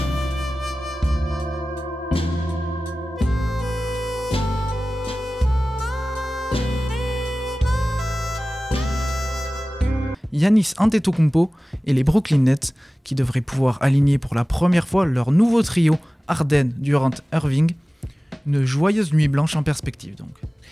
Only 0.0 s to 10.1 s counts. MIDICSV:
0, 0, Header, 1, 7, 480
1, 0, Start_track
1, 0, Key_signature, 0, "minor"
1, 0, Tempo, 731707
1, 2110, Time_signature, 12, 3, 24, 8
1, 6656, End_track
2, 0, Start_track
2, 0, Title_t, "Harmonica"
2, 0, Program_c, 0, 22
2, 0, Note_on_c, 0, 74, 90
2, 1126, Note_off_c, 0, 74, 0
2, 2084, Note_on_c, 0, 71, 54
2, 2135, Note_on_c, 0, 72, 80
2, 2145, Note_off_c, 0, 71, 0
2, 2375, Note_on_c, 0, 71, 90
2, 2385, Note_off_c, 0, 72, 0
2, 2858, Note_on_c, 0, 69, 77
2, 2868, Note_off_c, 0, 71, 0
2, 3097, Note_on_c, 0, 71, 73
2, 3107, Note_off_c, 0, 69, 0
2, 3577, Note_on_c, 0, 69, 84
2, 3586, Note_off_c, 0, 71, 0
2, 3804, Note_off_c, 0, 69, 0
2, 3807, Note_on_c, 0, 72, 79
2, 4023, Note_off_c, 0, 72, 0
2, 4036, Note_on_c, 0, 72, 82
2, 4291, Note_on_c, 0, 71, 81
2, 4301, Note_off_c, 0, 72, 0
2, 4521, Note_off_c, 0, 71, 0
2, 4524, Note_on_c, 0, 71, 88
2, 4971, Note_off_c, 0, 71, 0
2, 5013, Note_on_c, 0, 72, 96
2, 5251, Note_on_c, 0, 76, 92
2, 5261, Note_off_c, 0, 72, 0
2, 5501, Note_on_c, 0, 79, 93
2, 5511, Note_off_c, 0, 76, 0
2, 5726, Note_off_c, 0, 79, 0
2, 5740, Note_on_c, 0, 76, 82
2, 6418, Note_off_c, 0, 76, 0
2, 6656, End_track
3, 0, Start_track
3, 0, Title_t, "Tonewheel organ"
3, 0, Program_c, 1, 16
3, 0, Note_on_c, 1, 64, 66
3, 0, Note_on_c, 1, 65, 60
3, 0, Note_on_c, 1, 72, 59
3, 2080, Note_off_c, 1, 64, 0
3, 2083, Note_off_c, 1, 65, 0
3, 2083, Note_off_c, 1, 72, 0
3, 2110, Note_on_c, 1, 60, 63
3, 2112, Note_on_c, 1, 69, 66
3, 2114, Note_on_c, 1, 67, 65
3, 4964, Note_off_c, 1, 60, 0
3, 4965, Note_off_c, 1, 69, 0
3, 4967, Note_off_c, 1, 67, 0
3, 4983, Note_on_c, 1, 72, 60
3, 4985, Note_on_c, 1, 68, 54
3, 4987, Note_on_c, 1, 61, 61
3, 5226, Note_on_c, 1, 71, 56
3, 5227, Note_off_c, 1, 72, 0
3, 5228, Note_off_c, 1, 68, 0
3, 5229, Note_off_c, 1, 61, 0
3, 5233, Note_on_c, 1, 67, 52
3, 5236, Note_on_c, 1, 72, 57
3, 6656, Note_off_c, 1, 67, 0
3, 6656, Note_off_c, 1, 71, 0
3, 6656, Note_off_c, 1, 72, 0
3, 6656, End_track
4, 0, Start_track
4, 0, Title_t, "Clean electric guitar"
4, 0, Program_c, 2, 27
4, 0, Note_on_c, 2, 50, 54
4, 0, Note_on_c, 2, 53, 59
4, 0, Note_on_c, 2, 60, 61
4, 0, Note_on_c, 2, 64, 58
4, 86, Note_off_c, 2, 64, 0
4, 90, Note_off_c, 2, 60, 0
4, 92, Note_off_c, 2, 53, 0
4, 95, Note_off_c, 2, 50, 0
4, 1386, Note_on_c, 2, 64, 70
4, 1391, Note_on_c, 2, 60, 72
4, 1394, Note_on_c, 2, 53, 59
4, 1399, Note_on_c, 2, 50, 58
4, 1532, Note_off_c, 2, 64, 0
4, 1534, Note_off_c, 2, 60, 0
4, 1536, Note_off_c, 2, 53, 0
4, 1538, Note_off_c, 2, 50, 0
4, 2104, Note_on_c, 2, 57, 62
4, 2108, Note_on_c, 2, 60, 66
4, 2114, Note_on_c, 2, 67, 67
4, 2118, Note_on_c, 2, 71, 66
4, 2251, Note_off_c, 2, 57, 0
4, 2253, Note_off_c, 2, 60, 0
4, 2256, Note_off_c, 2, 67, 0
4, 2258, Note_off_c, 2, 71, 0
4, 2827, Note_on_c, 2, 71, 57
4, 2833, Note_on_c, 2, 67, 49
4, 2837, Note_on_c, 2, 60, 52
4, 2838, Note_on_c, 2, 57, 50
4, 2973, Note_off_c, 2, 71, 0
4, 2976, Note_off_c, 2, 67, 0
4, 2978, Note_off_c, 2, 60, 0
4, 2979, Note_off_c, 2, 57, 0
4, 4274, Note_on_c, 2, 71, 64
4, 4281, Note_on_c, 2, 67, 60
4, 4286, Note_on_c, 2, 60, 60
4, 4290, Note_on_c, 2, 57, 55
4, 4417, Note_off_c, 2, 71, 0
4, 4420, Note_off_c, 2, 67, 0
4, 4422, Note_off_c, 2, 60, 0
4, 4425, Note_off_c, 2, 57, 0
4, 5715, Note_on_c, 2, 71, 65
4, 5722, Note_on_c, 2, 67, 57
4, 5726, Note_on_c, 2, 60, 54
4, 5733, Note_on_c, 2, 57, 45
4, 5856, Note_off_c, 2, 71, 0
4, 5860, Note_off_c, 2, 67, 0
4, 5862, Note_off_c, 2, 60, 0
4, 5865, Note_off_c, 2, 57, 0
4, 6656, End_track
5, 0, Start_track
5, 0, Title_t, "Clean electric guitar"
5, 0, Program_c, 3, 27
5, 6437, Note_on_c, 3, 60, 80
5, 6656, Note_off_c, 3, 60, 0
5, 6656, End_track
6, 0, Start_track
6, 0, Title_t, "Fingered electric bass"
6, 0, Program_c, 4, 33
6, 0, Note_on_c, 4, 36, 77
6, 645, Note_off_c, 4, 36, 0
6, 673, Note_on_c, 4, 38, 66
6, 1370, Note_off_c, 4, 38, 0
6, 1387, Note_on_c, 4, 40, 82
6, 2087, Note_off_c, 4, 40, 0
6, 2111, Note_on_c, 4, 33, 77
6, 2810, Note_off_c, 4, 33, 0
6, 2832, Note_on_c, 4, 31, 76
6, 3530, Note_off_c, 4, 31, 0
6, 3554, Note_on_c, 4, 36, 73
6, 4251, Note_off_c, 4, 36, 0
6, 4279, Note_on_c, 4, 35, 87
6, 4974, Note_off_c, 4, 35, 0
6, 4995, Note_on_c, 4, 33, 79
6, 5691, Note_off_c, 4, 33, 0
6, 5712, Note_on_c, 4, 36, 77
6, 6409, Note_off_c, 4, 36, 0
6, 6437, Note_on_c, 4, 43, 68
6, 6656, Note_off_c, 4, 43, 0
6, 6656, End_track
7, 0, Start_track
7, 0, Title_t, "Drums"
7, 199, Note_on_c, 9, 42, 53
7, 264, Note_off_c, 9, 42, 0
7, 437, Note_on_c, 9, 42, 54
7, 503, Note_off_c, 9, 42, 0
7, 673, Note_on_c, 9, 36, 87
7, 679, Note_on_c, 9, 42, 68
7, 738, Note_off_c, 9, 36, 0
7, 744, Note_off_c, 9, 42, 0
7, 914, Note_on_c, 9, 42, 52
7, 980, Note_off_c, 9, 42, 0
7, 1157, Note_on_c, 9, 42, 52
7, 1223, Note_off_c, 9, 42, 0
7, 1394, Note_on_c, 9, 42, 64
7, 1411, Note_on_c, 9, 38, 89
7, 1459, Note_off_c, 9, 42, 0
7, 1476, Note_off_c, 9, 38, 0
7, 1632, Note_on_c, 9, 42, 47
7, 1698, Note_off_c, 9, 42, 0
7, 1873, Note_on_c, 9, 42, 54
7, 1939, Note_off_c, 9, 42, 0
7, 2109, Note_on_c, 9, 42, 72
7, 2110, Note_on_c, 9, 36, 102
7, 2175, Note_off_c, 9, 42, 0
7, 2176, Note_off_c, 9, 36, 0
7, 2352, Note_on_c, 9, 42, 47
7, 2418, Note_off_c, 9, 42, 0
7, 2586, Note_on_c, 9, 42, 51
7, 2651, Note_off_c, 9, 42, 0
7, 2826, Note_on_c, 9, 42, 78
7, 2843, Note_on_c, 9, 38, 93
7, 2891, Note_off_c, 9, 42, 0
7, 2908, Note_off_c, 9, 38, 0
7, 3070, Note_on_c, 9, 42, 51
7, 3135, Note_off_c, 9, 42, 0
7, 3307, Note_on_c, 9, 42, 55
7, 3324, Note_on_c, 9, 38, 28
7, 3373, Note_off_c, 9, 42, 0
7, 3390, Note_off_c, 9, 38, 0
7, 3550, Note_on_c, 9, 42, 65
7, 3551, Note_on_c, 9, 36, 92
7, 3616, Note_off_c, 9, 42, 0
7, 3617, Note_off_c, 9, 36, 0
7, 3793, Note_on_c, 9, 42, 58
7, 3858, Note_off_c, 9, 42, 0
7, 4034, Note_on_c, 9, 42, 57
7, 4100, Note_off_c, 9, 42, 0
7, 4273, Note_on_c, 9, 42, 70
7, 4290, Note_on_c, 9, 38, 97
7, 4339, Note_off_c, 9, 42, 0
7, 4356, Note_off_c, 9, 38, 0
7, 4515, Note_on_c, 9, 42, 50
7, 4581, Note_off_c, 9, 42, 0
7, 4756, Note_on_c, 9, 42, 55
7, 4822, Note_off_c, 9, 42, 0
7, 4992, Note_on_c, 9, 42, 68
7, 4994, Note_on_c, 9, 36, 100
7, 5058, Note_off_c, 9, 42, 0
7, 5060, Note_off_c, 9, 36, 0
7, 5238, Note_on_c, 9, 42, 48
7, 5303, Note_off_c, 9, 42, 0
7, 5473, Note_on_c, 9, 42, 49
7, 5539, Note_off_c, 9, 42, 0
7, 5714, Note_on_c, 9, 42, 74
7, 5732, Note_on_c, 9, 38, 94
7, 5780, Note_off_c, 9, 42, 0
7, 5797, Note_off_c, 9, 38, 0
7, 5954, Note_on_c, 9, 42, 52
7, 6020, Note_off_c, 9, 42, 0
7, 6194, Note_on_c, 9, 42, 46
7, 6259, Note_off_c, 9, 42, 0
7, 6435, Note_on_c, 9, 36, 90
7, 6436, Note_on_c, 9, 42, 63
7, 6500, Note_off_c, 9, 36, 0
7, 6502, Note_off_c, 9, 42, 0
7, 6656, End_track
0, 0, End_of_file